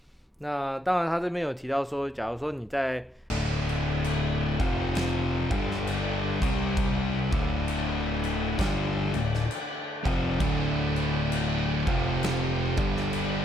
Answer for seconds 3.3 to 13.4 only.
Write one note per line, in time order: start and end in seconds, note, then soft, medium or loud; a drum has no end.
3.30 4.56 D1 loud
3.30 4.57 D2 loud
3.30 4.58 A2 loud
3.30 4.57 D3 medium
3.30 4.58 D3 loud
3.30 4.57 A3 medium
3.30 4.57 E4 medium
3.69 crash medium
4.04 crash medium
4.59 5.47 F1 loud
4.59 5.49 F2 medium
4.59 5.49 C3 medium
4.59 5.49 F3 medium
4.59 5.50 F3 loud
4.59 5.49 C4 medium
4.59 5.49 G4 medium
4.59 kick loud
4.59 crash medium
4.95 snare loud
4.95 crash medium
5.50 6.38 G1 loud
5.50 6.40 G2 medium
5.50 6.40 D3 medium
5.50 7.30 G3 medium
5.50 6.40 G3 loud
5.50 6.41 D4 medium
5.50 6.40 A4 medium
5.50 kick loud
5.50 crash medium
5.71 snare soft
5.87 crash medium
6.42 7.29 C2 loud
6.42 7.31 C3 loud
6.42 7.32 C3 medium
6.42 7.31 G3 loud
6.42 7.31 C4 loud
6.42 7.32 D4 medium
6.42 kick loud
6.42 crash loud
6.77 kick loud
6.77 crash medium
7.32 8.54 D1 loud
7.32 8.58 D2 loud
7.32 8.58 A2 loud
7.32 8.58 D3 loud
7.32 11.84 D3 medium
7.32 11.84 A3 medium
7.32 9.14 E4 medium
7.32 kick loud
7.32 crash medium
7.68 crash medium
8.24 crash medium
8.59 9.10 G1 medium
8.59 9.13 G2 medium
8.59 9.13 D3 medium
8.59 9.13 G3 loud
8.59 kick loud
8.59 snare loud
8.59 crash medium
9.14 9.47 D1 medium
9.14 9.43 D2 medium
9.14 9.43 A2 medium
9.14 11.84 D4 medium
9.14 crash medium
9.34 snare soft
9.51 crash medium
10.05 10.38 F1 loud
10.05 10.40 F2 loud
10.05 10.40 C3 loud
10.05 10.40 F3 loud
10.05 kick loud
10.05 crash medium
10.40 11.83 D1 loud
10.40 11.85 D2 medium
10.40 11.86 A2 medium
10.40 11.86 D3 loud
10.40 kick loud
10.40 crash medium
10.96 crash medium
11.32 crash medium
11.87 12.74 F1 loud
11.87 12.77 F2 medium
11.87 12.77 C3 loud
11.87 12.77 F3 medium
11.87 12.77 F3 loud
11.87 12.77 C4 medium
11.87 12.77 G4 medium
11.87 kick loud
11.87 crash medium
12.23 snare loud
12.23 crash medium
12.77 13.45 G1 loud
12.77 13.45 G2 loud
12.77 13.45 D3 loud
12.77 13.45 G3 medium
12.77 13.45 G3 loud
12.77 13.45 D4 medium
12.77 13.45 A4 medium
12.77 kick loud
12.77 crash medium
12.97 snare soft
13.13 crash medium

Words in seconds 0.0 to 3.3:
那当然，他这边有提到说，假如说你在